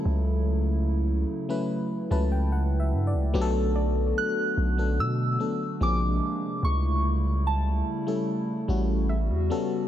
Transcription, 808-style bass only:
X:1
M:4/4
L:1/16
Q:1/4=73
K:Bm
V:1 name="808-style bass" clef=bass
C,,6 z4 C,,4 G,, C,, | B,,,4 z2 B,,,2 B,,2 z2 ^A,,,2 z2 | C,,6 z4 A,,,3 E,, z2 |]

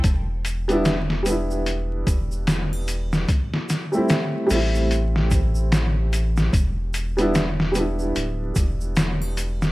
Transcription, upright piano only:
X:1
M:4/4
L:1/16
Q:"Swing 16ths" 1/4=74
K:Em
V:1 name="Upright piano"
z3 [G,B,DE] z2 [G,B,DE]8- [G,B,DE]2 | z3 [G,A,CE]3 [G,A,CE]8- [G,A,CE]2 | z3 [G,B,DE] z2 [G,B,DE]8- [G,B,DE]2 |]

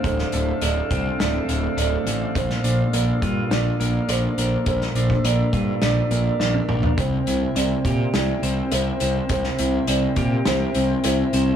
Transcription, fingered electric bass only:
X:1
M:4/4
L:1/8
Q:1/4=104
K:Bblyd
V:1 name="Fingered electric bass" clef=bass
D,,, D,,, D,,, C,, D,,, D,,, D,,, A,,, | B,,, B,,, B,,, G,, B,,, B,,, B,,, B,,, | B,,, B,,, B,,, G,, B,,, B,,, B,,, B,,, | C,, C,, C,, B,, C,, C,, C,, C,, |
C,, C,, C,, B,, C,, C,, C,, C,, |]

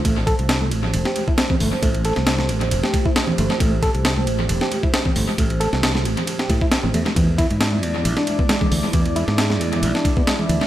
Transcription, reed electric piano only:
X:1
M:4/4
L:1/16
Q:"Swing 16ths" 1/4=135
K:Am
V:1 name="Reed electric piano"
A, z A z6 G2 E C C A, z | A, z A z6 G2 E C C A, z | A, z A z6 G2 E C C A, z | A, z A z6 G2 E C C A, z |
E, z E z6 D2 B, ^G, G, E, z | E, z E z6 D2 B, ^G, G, E, z |]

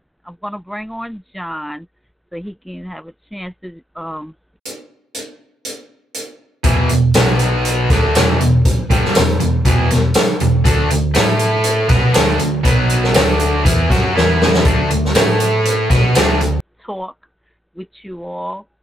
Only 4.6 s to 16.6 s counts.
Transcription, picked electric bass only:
X:1
M:4/4
L:1/8
Q:1/4=120
K:Dlyd
V:1 name="Picked electric bass" clef=bass
z8 | E,,, E,,, B,,,3 D,, E,,, E,,, | z =G,,, E,,, E,,, E,,, E,,, z E,,, | D,, D,, A,,3 B,, D,, D,, |
B,,,2 D,,2 E,, F,, E,,2 | D,, D,, A,,3 B,, D,, D,, |]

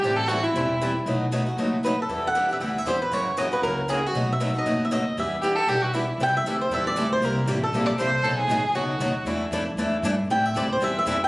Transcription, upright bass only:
X:1
M:4/4
L:1/8
Q:"Swing" 1/4=234
K:Em
V:1 name="Upright bass" clef=bass
A,,,4 E,,,4 | B,,,4 F,,,4 | E,,4 D,,2 E,,2 | F,,4 ^C,,4 |
B,,,4 F,,,4 | E,,4 B,,,4 | [K:Am] C,, z D,,2 E,,2 D,,2 | C,,2 A,,,2 _B,,,2 C,,2 |
B,,,2 A,,, z ^C,,2 ^D,, z | E,,2 F,,2 E,,2 G,,2 | A,,2 D,,2 E,,2 F,,2 |]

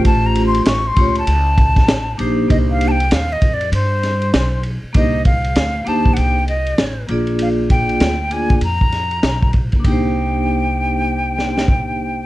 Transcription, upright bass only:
X:1
M:4/4
L:1/16
Q:"Swing 16ths" 1/4=98
K:Cdor
V:1 name="Upright bass" clef=bass
A,,,4 A,,,2 ^C,,2 C,,4 A,,,2 B,,,2 | C,,4 E,,2 F,,2 G,,4 =B,,,3 z | C,,4 D,,2 E,,2 C,,4 A,,,2 B,,,2- | B,,,4 D,,4 F,,4 =B,,,3 z |
C,,16 |]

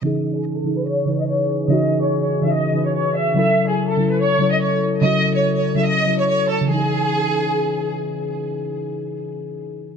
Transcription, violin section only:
X:1
M:4/4
L:1/16
Q:1/4=144
K:C#m
V:1 name="Violin section"
d3 G2 A2 B c3 d c2 z2 | d3 c2 c2 e d3 c c2 e2 | e3 G2 A2 B c3 d c2 z2 | d3 c2 c2 e d3 c c2 A2 |
G12 z4 | z16 |]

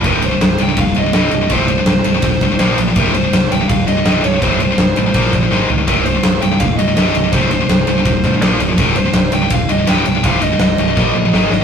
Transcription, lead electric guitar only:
X:1
M:4/4
L:1/8
Q:1/4=165
K:Cm
V:1 name="Lead electric guitar"
B c2 g f e e2 | c c6 z | B c2 g f e e _d | c c6 z |
B c2 g f e e2 | c c6 z | B c2 g f e g2 | f e6 e |]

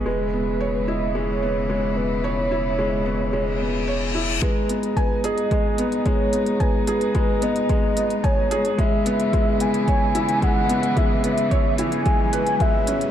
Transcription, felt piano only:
X:1
M:4/4
L:1/8
Q:1/4=110
K:G#m
V:1 name="Felt piano"
G, B, c E G, B, G, B, | c E G, B, G, B, c E | G, B, g G G, B, G, B, | g G G, B, G, B, g G |
G, B, G, B, c E G, B, | G, B, c E G, B G, C |]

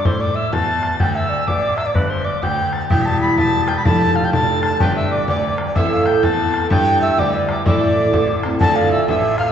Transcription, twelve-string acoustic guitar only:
X:1
M:2/4
L:1/8
Q:"Swing" 1/4=126
K:Am
V:1 name="Twelve-string acoustic guitar"
z4 | z4 | z4 | [E,G,EGB]2 [G,EGB] [EGB] |
[F,A,DFA]2 [A,DFA]2 | [G,DGB]2 [G,DGB]2 | [A,,E,A,CEA]2 [A,CEA]2 | [G,DGB]2 [G,DGB]2 |
[A,,E,A,CEA]2 [A,CEA] [A,CEA] | [D,A,DFA]2 [A,DFA]2 |]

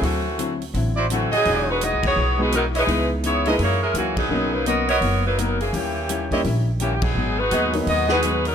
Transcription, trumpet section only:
X:1
M:4/4
L:1/8
Q:"Swing" 1/4=168
K:G#m
V:1 name="Trumpet section"
z4 z [EF=c=d] z [FG^d]- | [FGd]2 z4 z [EBcd] | z3 [EGAd] z4 | z3 [FABd] z4 |
z3 [E=Gcd] z4 | z2 [FGBd]3 [FGBf] z2 |]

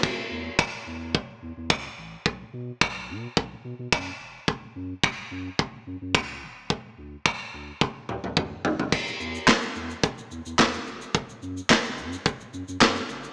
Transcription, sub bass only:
X:1
M:4/4
L:1/16
Q:1/4=108
K:F#m
V:1 name="Sub bass" clef=bass
E,,,2 E,,2 E,,,2 E,,2 E,,,2 E,, E,, C,,2 A,,,2 | B,,,2 B,,2 B,,,2 B,,2 B,,,2 B,, B,, F,,2 E,,,2 | F,,,2 F,,2 F,,,2 F,,2 F,,,2 F,, F,, C,,2 D,,,2- | D,,,2 D,,2 D,,,2 D,,2 D,,,2 D,, D,, D,,2 D,,,2 |
E,,,2 E,,2 E,,,2 E,,2 E,,,2 E,, E,, E,,2 E,,,2 | F,,,2 F,,2 F,,,2 F,,2 F,,,2 F,, F,, F,,2 F,,,2 |]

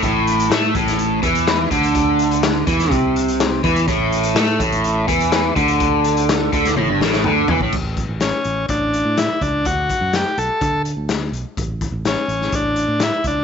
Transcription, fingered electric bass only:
X:1
M:4/4
L:1/16
Q:1/4=125
K:D
V:1 name="Fingered electric bass" clef=bass
A,,,4 A,,2 A,,,4 E,,4 D,,2- | D,,6 E,,2 =C,,6 E,,2 | A,,,4 A,,2 A,,,4 E,,4 D,,2- | D,,6 D,,2 A,,, G,,, A,,,2 D,,2 E,, A,,, |
A,,,3 A,,,2 z A,,,2 A,,,3 A,,2 z C,,2 | D,,2 z F,,2 z B,,, z D,3 D,,3 B,,, z | A,,,3 A,,,2 z A,,,2 A,,,3 A,,2 z C,,2 |]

